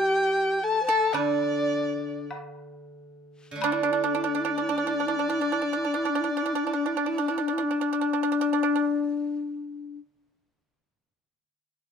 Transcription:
0.00 2.29 E3 medium
0.00 0.61 G4 loud
0.00 0.83 G4 medium
0.00 0.65 G5 loud
0.63 0.80 A4 medium
0.63 0.86 A5 loud
0.83 0.91 C5 medium
0.87 1.13 A4 loud
0.87 1.15 A4 loud
0.87 1.15 A5 loud
1.13 3.50 D3 medium
1.13 2.26 D4 medium
1.13 2.27 D4 medium
1.13 2.29 D5 loud
1.13 high woodblock medium
2.31 high woodblock soft
2.31 low woodblock soft
3.51 10.14 D3 medium
3.56 9.21 A3 medium
3.61 8.36 D4 medium
3.61 3.74 D4 medium
3.61 3.71 D4 medium
3.61 8.07 D5 medium
3.61 high woodblock medium
3.72 3.82 D4 medium
3.72 3.84 E4 medium
3.83 3.93 D4 medium
3.83 3.92 D4 medium
3.91 4.02 D4 medium
3.91 4.06 E4 medium
4.04 4.13 D4 medium
4.04 4.18 D4 medium
4.15 4.23 D4 medium
4.15 4.29 E4 medium
4.24 4.33 D4 medium
4.24 4.42 D4 medium
4.35 4.44 D4 medium
4.40 4.53 E4 medium
4.45 4.55 D4 medium
4.51 4.64 D4 medium
4.58 4.67 D4 medium
4.62 4.73 E4 medium
4.69 4.76 D4 medium
4.69 4.85 D4 medium
4.78 4.86 D4 medium
4.84 4.97 D4 medium
4.84 4.95 E4 medium
4.94 5.08 D4 medium
5.00 5.07 D4 medium
5.06 5.18 D4 medium
5.06 5.18 E4 medium
5.16 5.30 D4 medium
5.16 5.28 D4 medium
5.29 5.39 D4 medium
5.29 5.41 E4 medium
5.40 5.54 D4 medium
5.40 5.50 D4 medium
5.52 5.61 D4 medium
5.52 5.65 E4 medium
5.62 5.71 D4 medium
5.62 5.78 D4 medium
5.73 5.82 D4 medium
5.73 5.88 E4 medium
5.85 5.93 D4 medium
5.85 5.98 D4 medium
5.94 6.03 D4 medium
5.94 6.10 E4 medium
6.05 6.13 D4 medium
6.05 6.22 D4 medium
6.15 6.23 D4 medium
6.20 6.33 D4 medium
6.20 6.32 E4 medium
6.30 6.44 D4 medium
6.37 6.44 D4 medium
6.43 6.54 D4 medium
6.43 6.54 E4 medium
6.53 6.65 D4 medium
6.53 6.64 D4 medium
6.64 6.72 D4 medium
6.64 6.76 E4 medium
6.73 6.84 D4 medium
6.73 6.88 D4 medium
6.86 6.95 D4 medium
6.86 6.98 E4 medium
6.96 7.09 D4 medium
6.96 7.05 D4 medium
7.06 7.16 D4 medium
7.06 7.21 E4 medium
7.18 7.27 D4 medium
7.18 7.32 D4 medium
7.28 7.37 D4 medium
7.28 7.43 E4 medium
7.38 7.47 D4 medium
7.38 7.55 D4 medium
7.48 7.57 D4 medium
7.53 7.64 E4 medium
7.58 7.68 D4 medium
7.63 9.98 D4 loud
7.71 7.80 D4 medium
7.81 7.90 D4 medium
7.93 8.00 D4 medium
8.01 8.11 D4 medium
8.13 8.22 D4 medium
8.23 8.31 D4 medium
8.32 8.40 D4 medium
8.41 8.52 D4 medium
8.53 8.62 D4 medium
8.63 8.73 D4 medium
8.76 8.85 D4 medium

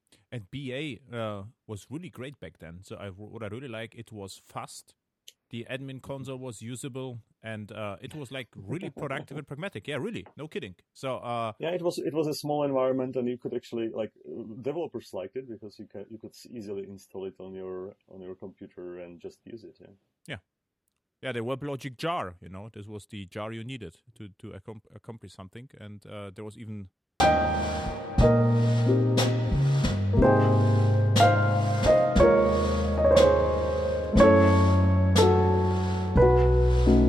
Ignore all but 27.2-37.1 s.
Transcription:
27.20 27.81 D#2 medium
27.20 30.15 G3 soft
27.20 30.12 A#3 soft
27.20 30.19 C#4 soft
27.20 30.21 F4 medium
27.20 28.23 A#4 medium
27.20 30.19 C#5 medium
27.20 28.16 D#5 medium
27.20 28.22 G5 medium
27.86 muted upright bass stroke soft
28.18 29.47 A#2 medium
28.18 29.83 D#5 medium
28.18 brush sweep soft
28.18 snare soft
28.23 29.84 A#4 medium
28.86 30.18 C4 soft
28.86 30.18 D#4 soft
28.86 30.19 G4 soft
29.17 brush sweep soft
29.17 snare soft
29.17 hi-hat pedal soft
29.51 29.82 C#3 medium
29.83 30.15 G2 medium
29.83 snare soft
30.13 31.81 G#2 medium
30.13 34.15 A#3 soft
30.13 brush sweep soft
30.17 34.17 C3 soft
30.17 34.18 D#4 soft
30.22 31.17 G#4 medium
30.22 31.21 C5 medium
30.22 34.20 G5 soft
31.16 brush sweep soft
31.16 snare soft
31.16 hi-hat pedal medium
31.20 31.82 C5 medium
31.20 31.87 F5 medium
31.82 32.16 D#5 medium
31.82 muted upright bass stroke soft
31.82 snare soft
31.89 32.18 C5 medium
32.15 34.12 D#2 medium
32.15 34.17 G#3 soft
32.15 brush sweep soft
32.15 snare soft
32.20 34.18 F4 soft
32.20 32.92 A#4 medium
32.20 32.91 C#5 medium
32.98 33.01 D#5 medium
33.04 33.08 C#5 medium
33.11 33.14 C5 medium
33.15 33.19 C#5 medium
33.15 brush sweep soft
33.15 snare soft
33.15 hi-hat pedal soft
33.20 33.98 C5 medium
33.24 34.00 G#4 medium
34.13 36.12 F#2 medium
34.13 36.14 A3 soft
34.13 36.16 C#4 soft
34.17 36.18 E4 soft
34.17 35.14 C#5 medium
34.17 brush sweep soft
34.17 snare soft
34.23 35.16 A4 medium
35.16 36.13 A4 medium
35.16 brush sweep soft
35.16 snare soft
35.16 hi-hat pedal medium
35.22 36.15 F#4 medium
36.15 37.09 B1 medium
36.15 37.09 B4 medium
36.15 brush sweep soft
36.22 36.86 F#4 medium
36.86 37.09 A3 soft
36.86 37.09 C#4 soft
36.86 37.09 D#4 soft
36.86 37.09 F#4 soft

